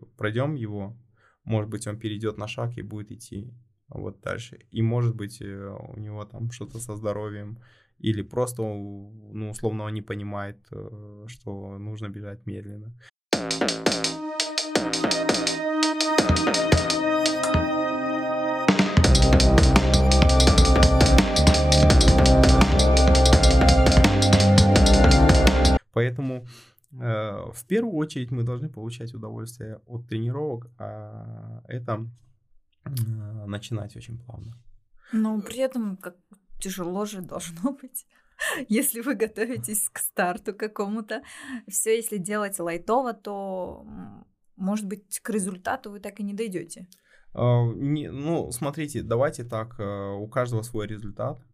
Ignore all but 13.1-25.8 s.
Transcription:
13.33 D#4 D#5, kick, closed hi-hat
13.51 closed hi-hat
13.61 kick
13.68 closed hi-hat
13.86 kick, closed hi-hat
13.92 closed hi-hat
14.04 closed hi-hat
14.40 closed hi-hat
14.58 closed hi-hat
14.75 kick, closed hi-hat
14.93 closed hi-hat
15.04 kick
15.11 closed hi-hat
15.29 kick, closed hi-hat
15.34 closed hi-hat
15.47 closed hi-hat
15.83 closed hi-hat
16.01 closed hi-hat
16.18 C4, kick, closed hi-hat
16.29 mid tom
16.36 closed hi-hat
16.45 C5 D#5, kick
16.54 closed hi-hat
16.72 kick, closed hi-hat, mid tom
16.77 closed hi-hat
16.90 G5, closed hi-hat
17.26 closed hi-hat
17.43 closed hi-hat
17.54 mid tom
18.68 snare
18.79 snare
18.97 mid tom
19.04 C2 D3 D6, kick, closed hi-hat
19.15 tambourine
19.22 closed hi-hat
19.33 kick, mid tom
19.40 closed hi-hat
19.58 C2, kick, closed hi-hat, mid tom
19.63 closed hi-hat
19.76 snare, closed hi-hat
19.94 mid tom, tambourine
20.12 C2, closed hi-hat
20.22 mid tom
20.29 closed hi-hat
20.40 tambourine
20.47 kick, closed hi-hat
20.58 mid tom, tambourine
20.65 closed hi-hat
20.76 kick
20.83 closed hi-hat, mid tom
21.01 kick, closed hi-hat
21.06 closed hi-hat
21.18 snare, closed hi-hat, mid tom
21.36 D2, tambourine
21.47 snare, mid tom, tambourine
21.54 closed hi-hat
21.72 closed hi-hat, tambourine
21.75 closed hi-hat
21.78 closed hi-hat
21.80 closed hi-hat, mid tom
21.90 C2 F5, kick, closed hi-hat
22.01 tambourine
22.08 closed hi-hat, mid tom
22.18 kick
22.26 closed hi-hat
22.43 C2, kick, closed hi-hat, mid tom
22.49 closed hi-hat
22.61 snare, closed hi-hat
22.72 mid tom
22.79 tambourine
22.97 C2, closed hi-hat
23.08 mid tom
23.15 closed hi-hat
23.25 tambourine
23.33 kick, closed hi-hat, mid tom
23.43 tambourine
23.51 closed hi-hat
23.61 kick
23.69 closed hi-hat, mid tom
23.86 kick, closed hi-hat
23.92 closed hi-hat
23.97 mid tom
24.04 G2, snare, closed hi-hat
24.22 tambourine
24.33 snare, mid tom, tambourine
24.40 closed hi-hat
24.58 closed hi-hat, mid tom, tambourine
24.75 C2 D6, kick, closed hi-hat
24.86 tambourine
24.93 closed hi-hat
25.04 kick, mid tom
25.11 closed hi-hat
25.29 C2, kick, closed hi-hat, mid tom
25.35 closed hi-hat
25.47 snare, closed hi-hat
25.65 mid tom, tambourine

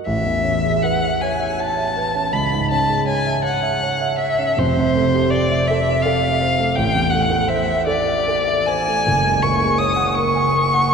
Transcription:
0.06 A1 E5
0.25 E2
0.43 C#4
0.64 G#4
0.83 B4 F#5
1.03 E5
1.21 C#5 G#5
1.40 E5
1.59 C#5 A5
1.77 E5
1.96 B4
2.15 C#4
2.32 C#2 B5
2.52 G#2
2.71 C#4 A5
2.90 G#4
3.07 C#5 G#5
3.27 E5
3.43 C#5 F#5
3.63 E5
3.83 C#5
4.02 E5
4.18 C#5 E5
4.38 C#4
4.57 F1 F2 C5
4.77 C3
4.95 A3
5.15 G4
5.30 C5 D5
5.51 E5
5.68 A4 E5
5.89 E5
6.02 A4 F5
6.23 E5
6.41 C5
6.59 A3
6.75 A1 G5
6.95 E2
7.10 A3 F#5
7.30 A4
7.48 C5 E5
7.66 E5
7.87 A4 D5
8.07 E5
8.28 A4
8.48 E5
8.66 C5 G#5
8.88 A3
9.07 F#1
9.25 C#2
9.43 A#3 C#6
9.60 G#4
9.78 C#5 D#6
9.96 F#5
10.15 A#4 C#6
10.35 G#5
10.53 A#4
10.74 F#5

